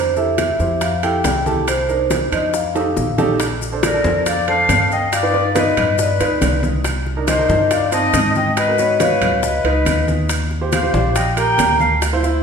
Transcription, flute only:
3.83 A#4
4.26 D5
4.49 F5
4.92 D#5
5.13 D5
5.57 B4
5.99 B4
7.27 C5
7.71 D5
7.92 D#5
8.36 D#5
8.57 B4
9.01 B4
9.44 B4
10.72 C5
11.15 D#5
11.37 G5
11.80 F5

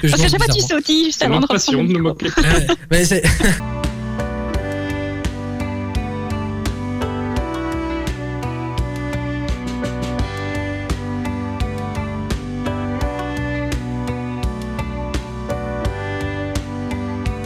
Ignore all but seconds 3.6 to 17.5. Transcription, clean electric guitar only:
Already playing: D4
4.89 D4
5.61 D4
5.96 B3
6.32 D4
7.02 E4
7.55 F#4
7.90 D4
8.43 B3
9.13 D4
10.54 D4
11.25 D4
11.61 B3
11.96 D4
12.66 E4
13.19 F#4
13.55 D4
14.08 B3
14.79 D4
16.20 D4
16.91 D4
17.25 B3

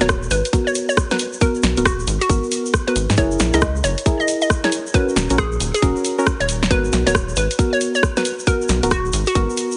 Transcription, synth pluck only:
0.01 C#5
0.31 B4
0.67 C#5
0.89 C#5
1.11 B4
1.41 A#4
1.86 F#4
2.21 F#4
2.87 B4
3.18 C#5
3.54 D#5
3.84 C#5
4.20 D#5
4.42 D#5
4.64 C#5
4.94 B4
5.38 G#4
5.74 G#4
6.40 C#5
6.71 B4
7.07 C#5
7.37 B4
7.73 C#5
7.95 C#5
8.17 B4
8.47 A#4
8.91 F#4
9.27 F#4

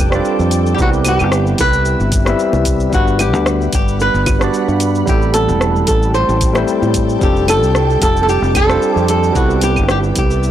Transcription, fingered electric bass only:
Already playing: F1
0.39 F2
0.79 C2
1.19 G1
1.59 C2
2.00 G1
2.53 C2
2.92 G1
3.33 D2
3.73 G1
4.14 G1
4.68 G2
5.07 A1
5.48 E1
5.88 A1
6.29 A1
6.82 A2
7.22 F1
7.62 C2
8.01 F1
8.42 F1
8.96 F2
9.35 C2
9.77 G1
10.16 C2

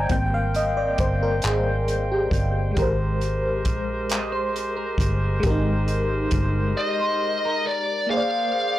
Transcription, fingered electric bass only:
0.11 G#1
0.99 G1
1.44 G#1
2.32 G1
2.78 G#1
3.66 A#1
4.99 G1
5.44 G#1
6.33 G1

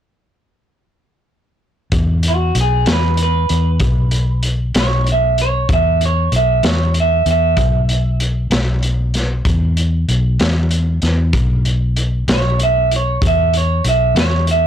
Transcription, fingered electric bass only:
1.92 E2
2.55 B1
2.86 E2
3.50 E2
3.81 B1
4.75 B1
5.69 E2
6.32 B1
6.63 E2
7.26 E2
7.58 B1
8.50 B1
9.46 E2
10.08 B1
10.40 E2
11.03 E2
11.34 B1
12.28 B1
13.22 E2
13.85 B1
14.15 E2

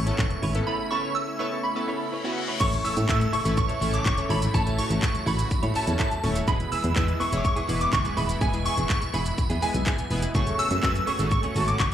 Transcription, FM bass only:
Already playing: A1
0.19 E1
0.43 G#1
2.61 A1
2.97 A2
3.09 A2
3.45 A1
3.81 A1
4.06 E1
4.30 G#1
4.54 A1
4.90 A1
5.27 A1
5.51 A2
5.63 A2
5.88 E2
6.24 D#1
6.48 E1
6.84 E2
6.96 E2
7.32 E1
7.69 E1
7.93 F#1
8.17 D#1
8.41 E1
8.78 E1
9.14 E1
9.38 E2
9.50 E2
9.74 B1
10.11 F1
10.35 F#1
10.71 F#2
10.83 F#2
11.19 G#1
11.56 G#1
11.80 F#1

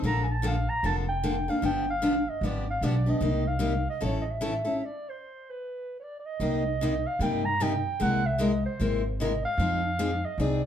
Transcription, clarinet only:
0.07 A#5
0.24 G#5
0.31 A5
0.47 F5
0.70 A#5
0.86 A5
1.09 G5
1.50 F5
1.65 G5
1.90 F5
2.29 D#5
2.45 D5
2.71 F5
2.84 D5
3.10 D#5
3.48 F5
3.90 D#5
4.05 C#5
4.21 D#5
4.31 E5
4.86 D5
5.09 C5
5.50 B4
6.00 C#5 D5
6.19 D5
6.25 D#5
7.07 F5
7.22 G5
7.45 A#5
7.62 G5
8.02 F#5
8.26 E5
8.42 D#5
8.66 C5
9.21 D#5
9.45 F5
10.25 D#5
10.40 D5

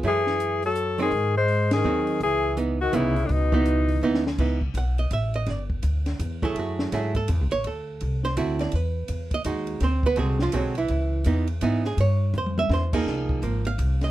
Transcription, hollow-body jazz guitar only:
0.04 F#3 A3 E4 G#4
0.99 F#3 C4 D#4
1.84 F#3 C4 D#4
2.57 E3 B3 D#4
2.92 E3 B3 D#4
3.52 E3 B3 D#4
4.03 E3 B3 D#4
4.39 E3 B3 D#4
4.78 F#5
4.99 D#5
5.13 E5
5.36 D#5
5.50 D5
6.43 F#3 A3 E4 G#4 A4
6.59 F#4
6.93 F#3 A3 E4 G#4
7.16 A4
7.52 C#5
7.67 A4
8.25 C5
8.37 D3 C4 E4 F#4
8.61 D5
8.75 B4
9.34 D#5
9.46 G#3 D#4 F#4
9.83 C4 C5
10.06 B3 B4
10.16 D3 G#3 C4 F#4 G#4
10.42 F3 F4
10.53 D3 F#3 G#3 C4 F#4
10.78 E3 E4
11.26 E3 B3 D#4
11.62 E3 B3 D#4
11.86 G#4
12.01 C#5
12.38 C5
12.59 E5
12.73 C5
12.93 F3 A#3 D#4 G#4
13.43 F3 A#3
13.67 F5
14.04 D#5

